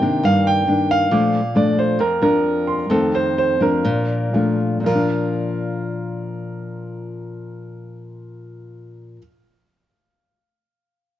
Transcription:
Already playing: C3 G5
0.01 D#3 A#3 D4
0.23 G2 F5
0.47 G5
0.67 D#3 A#3 D4
0.91 F5
1.11 A#2 F3 A3 D4 D6
1.55 F3 A3 D4 D5
1.79 C5
1.99 F2 A#4
2.22 F3 D4 A#4
2.67 C6
2.90 F2 D#3 A3 C4 A4
3.15 C5
3.38 C5
3.60 F3 D4 A#4
3.85 A#2
4.33 F3 A3 D4 F5
4.80 A#2
4.84 F3 A#4 F5
4.95 D4

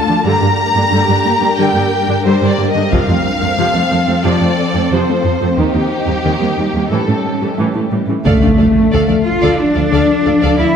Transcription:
Already playing: A3 D4 F4 A4 F5 A5
0.08 D2 D3 F3 D4
0.25 G2 D3 G3 G4 A#4 G5 A#5
0.41 G2 D3 D4 G4
0.75 G2 D3 A#3 D4
0.91 G2 D3 G3
1.08 G2 D3 A#3 D4
1.24 G2 D3 A#3
1.41 G2 D3 A#3 D4
1.58 G2 D3 G3 G5
1.74 G2 D3 A#3 D4
2.07 G2 D3 D4 G4
2.25 G2 D3 G3 C5
2.41 G2 D3 D4
2.49 D5
2.58 G2 D3 A#3 G4
2.71 G2 D4 D#5
2.75 D3 A#3
2.90 F2 C3 F3 C4 C5 F5, taiko
3.08 F2 F3 A3 F4
3.41 F2 F3 A3
3.58 F2 C3 F3 A4
3.74 F2 F3 A3
3.91 F2 F3 A3
4.07 F2 F3 A3
4.24 F2 C3 F3 D5
4.40 F2 F3 A3
4.74 F2 F3 A3 F4
4.90 F2 C3 F3 C5
5.07 F2 F3 A3 C4
5.24 F2 F3 F4
5.41 F2 F3 A3
5.58 D#2 D#3 G3 D#4 G4
5.74 D#2 D#3 A#3 D#4
6.07 D#2 D#3 G3 A#3
6.24 D#2 D#3
6.40 D#2 D#3 G3 A#3
6.58 D#2 D#3 G3
6.74 D#2 D#3 G3 A#3
6.91 A2 E3 A3 C#4 A4
7.07 A2 E3 A3 C#4
7.41 A2 E3 A3 G4
7.58 A2 E3 A3
7.74 A2 E3 A3 E4
7.91 A2 E3 G3 G4
8.07 A2 E3 A3 C#4
8.24 D2 D3 F3 A3 D4 A4 D5 F5, taiko, impact
8.42 D2 D4 A4 D5 F5
8.58 D2 F3 A4 D5 F5
8.92 D2 D3 A4 D5 F5
9.07 D2 F3 A4 D5 F5
9.25 F4
9.41 D2 D3 A4 D5 F5
9.58 D4
9.75 D2 F3 A4 D5 F5
9.92 D2 D3 A4 D5 F5
10.25 D2 D4 A4 D5 F5
10.42 D2 D3 A4 D5 F5
10.58 D2 D4 E4 A4 D5 F5

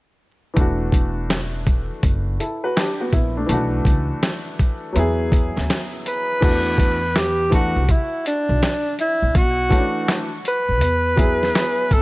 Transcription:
0.54 E1 E3 A3, kick, closed hi-hat
0.58 D4 F#4
0.92 kick, closed hi-hat
1.30 snare, closed hi-hat
1.67 kick, closed hi-hat
2.03 F#1, kick, closed hi-hat
2.40 E4 A4, closed hi-hat
2.64 F#4 B4
2.76 D4 G4, snare, closed hi-hat
3.01 B3 F#4
3.13 A#1 B3 E4, kick, closed hi-hat
3.37 A3 D4
3.46 B1 E3 A3, closed hi-hat
3.51 D4 F#4
3.85 C#2, kick, closed hi-hat
4.23 snare, closed hi-hat
4.59 kick, closed hi-hat
4.93 E2 F#3 B3, closed hi-hat
4.97 E4 G#4
5.32 kick, closed hi-hat
5.57 D2, snare
5.70 snare, closed hi-hat
6.06 B4, closed hi-hat
6.41 E2 E3 A3 D4 F#4, kick, closed hi-hat, crash
6.78 kick, closed hi-hat
7.16 G4, snare, closed hi-hat
7.50 E3 A3 D4 F#4, kick, closed hi-hat
7.54 F#4
7.76 C2
7.89 E4, kick, closed hi-hat
8.26 D4, closed hi-hat
8.49 B1
8.63 snare, closed hi-hat
8.99 E4, closed hi-hat
9.22 A#1
9.35 B1 F#4, kick, closed hi-hat
9.69 E3 A3 C#4 F#4, kick, closed hi-hat
9.78 D4
10.08 snare, closed hi-hat
10.45 B4, closed hi-hat
10.69 A1
10.81 E2, closed hi-hat
11.16 F#3 B3 E4 G#4, kick, closed hi-hat
11.43 snare
11.55 snare, closed hi-hat
11.91 G#1 A4, kick, closed hi-hat

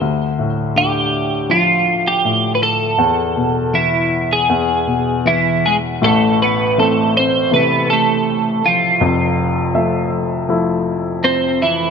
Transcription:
0.01 D2
0.39 A2
0.76 D3 G4
1.50 F3 F4
2.08 G4
2.25 A2
2.55 B4
2.63 A4
2.98 E2
3.37 B2
3.74 E3 E4
4.33 G#4
4.49 E2
4.87 B2
5.25 E3 E4
5.66 G#3 G#4
6.02 A1 A2 A4
6.06 A3
6.42 B3 B4
6.78 E3 A3 C4 A4
6.83 A3
7.17 C4 C5
7.51 C3 E3 A3 B4
7.56 B3
7.90 A3 A4
8.66 F3 F4
9.00 F1 F2
9.75 F3 A3 E5
10.49 F3 A3 E4
11.24 C4 C5
11.62 E3 E4

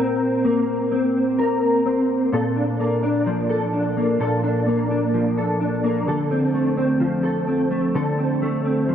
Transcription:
Already playing: A#2 C4 A#4
0.45 A#3
0.92 C4
1.39 A#4
1.86 C4
2.32 A#2 A4
2.56 D4
2.80 A#3
3.03 D4
3.26 F3
3.49 A4
3.73 D4
3.97 A#3
4.20 A#2 A4
4.43 D4
4.66 A#3
4.90 D4
5.14 F3
5.38 A4
5.60 D4
5.84 A#3
6.07 D3 A4
6.31 C4
6.54 A3
6.77 C4
7.00 F3
7.23 A4
7.47 C4
7.71 A3
7.95 D3 A4
8.18 C4
8.42 A3
8.65 C4
8.88 F3

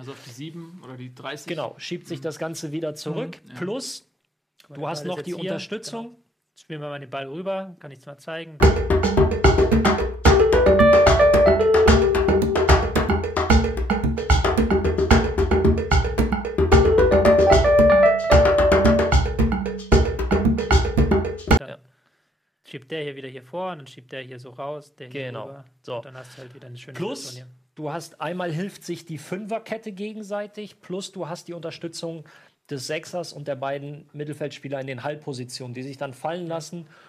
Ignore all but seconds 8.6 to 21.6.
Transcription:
8.62 bombo rim, bombo low, cowbell, djembe slap, high conga, djembe tone, low conga, djembe bass, shekere
8.76 bombo rim, cowbell, djembe tone
8.90 djembe slap, djembe tone
9.03 bombo rim, cowbell, djembe slap, high conga, shekere
9.17 djembe tone, high conga, low conga
9.31 cowbell, djembe slap, high conga
9.44 bombo rim, bombo low, djembe slap, djembe tone, djembe bass, shekere
9.58 bombo rim, cowbell, djembe slap, djembe tone, shekere
9.72 cowbell, djembe slap, low conga
9.85 bombo rim, djembe slap, high conga, shekere
9.87 djembe slap
9.98 cowbell, djembe tone
10.14 djembe slap
10.25 G4, bombo rim, bombo low, cowbell, djembe slap, low conga, djembe bass, shekere
10.40 A4, cowbell
10.53 B4, bombo rim, djembe slap, djembe tone, high conga
10.66 D5, bombo rim, cowbell, djembe tone, high conga
10.79 D5, high conga, low conga
10.93 bombo rim, cowbell, djembe slap, shekere
11.06 E5, bombo rim, bombo low, djembe slap, high conga, djembe bass, shekere
11.20 D5, bombo rim, cowbell, djembe slap, high conga
11.34 cowbell, djembe slap, djembe tone, low conga
11.46 E5, bombo rim, high conga, djembe tone
11.60 A4, cowbell
11.74 djembe slap, shekere
11.80 A4
11.86 G4, bombo rim, bombo low, cowbell, djembe slap, low conga, djembe bass, shekere
12.02 cowbell
12.15 bombo rim, djembe slap, high conga, djembe tone
12.28 bombo rim, cowbell, high conga, djembe tone
12.42 high conga, low conga
12.56 bombo rim, cowbell, djembe slap, shekere
12.69 bombo rim, bombo low, djembe slap, high conga, djembe bass, shekere
12.82 bombo rim, cowbell, djembe slap, high conga
12.96 bombo rim, cowbell, djembe slap, djembe tone, low conga
13.09 bombo rim, djembe slap, high conga, djembe tone
13.24 cowbell
13.37 djembe slap, shekere
13.50 bombo rim, bombo low, cowbell, djembe slap, low conga, djembe bass, shekere
13.64 cowbell
13.77 djembe slap, djembe tone
13.90 bombo rim, cowbell, high conga
14.04 high conga, low conga
14.17 bombo rim, cowbell, shekere
14.30 bombo rim, bombo low, djembe slap, high conga, djembe bass, shekere
14.44 bombo rim, cowbell, djembe slap, high conga
14.58 bombo rim, cowbell, djembe slap, djembe tone, low conga
14.71 bombo rim, djembe slap, high conga, djembe tone
14.84 cowbell, djembe tone
14.98 djembe tone, shekere
15.11 bombo rim, bombo low, cowbell, djembe slap, high conga, low conga, djembe bass, shekere
15.24 cowbell
15.38 djembe slap, djembe tone, shekere
15.51 bombo rim, cowbell, djembe slap, high conga, djembe tone
15.65 djembe slap, djembe tone, low conga
15.78 cowbell
15.92 bombo rim, bombo low, djembe bass, shekere
16.04 bombo rim, cowbell, high conga
16.18 bombo rim, cowbell, djembe slap, djembe tone, low conga
16.32 bombo rim, high conga
16.45 cowbell
16.58 djembe tone
16.72 G4, bombo rim, bombo low, cowbell, djembe slap, low conga, djembe bass, shekere
16.84 A4, cowbell, djembe tone
16.98 B4, bombo rim, djembe slap, djembe tone, high conga
17.11 D5, bombo rim, cowbell, djembe tone, high conga
17.25 D5, djembe slap, high conga, low conga
17.38 bombo rim, cowbell, djembe tone, shekere
17.47 E5 G5
17.51 bombo rim, bombo low, djembe slap, djembe tone, high conga, djembe bass, shekere
17.64 D5, bombo rim, cowbell, djembe slap, high conga
17.79 bombo rim, cowbell, djembe slap, djembe tone, low conga
17.90 D5, bombo rim, high conga
18.03 E5, cowbell
18.19 shekere
18.24 E5
18.30 D5, bombo rim, bombo low, cowbell, djembe slap, low conga, djembe bass, shekere
18.45 cowbell, djembe slap
18.58 bombo rim, djembe slap, high conga, djembe tone
18.71 bombo rim, cowbell, djembe slap, high conga
18.85 djembe slap, high conga, low conga
18.99 bombo rim, cowbell, djembe slap, shekere
19.11 bombo rim, bombo low, djembe slap, high conga, djembe bass, shekere
19.25 bombo rim, cowbell, djembe slap, high conga
19.39 bombo rim, cowbell, djembe slap, djembe tone, low conga
19.52 bombo rim, djembe slap, high conga
19.66 cowbell
19.79 shekere
19.92 bombo rim, bombo low, cowbell, djembe slap, djembe tone, djembe bass, low conga, shekere
20.05 cowbell
20.19 bombo rim, djembe slap, high conga, djembe tone
20.31 bombo rim, cowbell, high conga, djembe tone
20.45 low conga
20.58 bombo rim, cowbell, shekere
20.71 bombo rim, bombo low, djembe slap, djembe tone, high conga, djembe bass, shekere
20.85 bombo rim, cowbell, djembe slap, high conga
20.97 bombo rim, cowbell, djembe slap, djembe tone, low conga
21.11 bombo rim, djembe slap, high conga, djembe tone
21.25 cowbell
21.38 shekere
21.51 bombo rim, bombo low, cowbell, high conga, djembe tone, djembe bass, low conga, shekere

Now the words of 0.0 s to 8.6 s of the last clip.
Also auf die 7 oder die 30. Genau. Schiebt sich das Ganze wieder zurück. Plus, du hast Ball noch die hier. Unterstützung. Genau. Spielen wir mal den Ball rüber, kann ich es mal zeigen.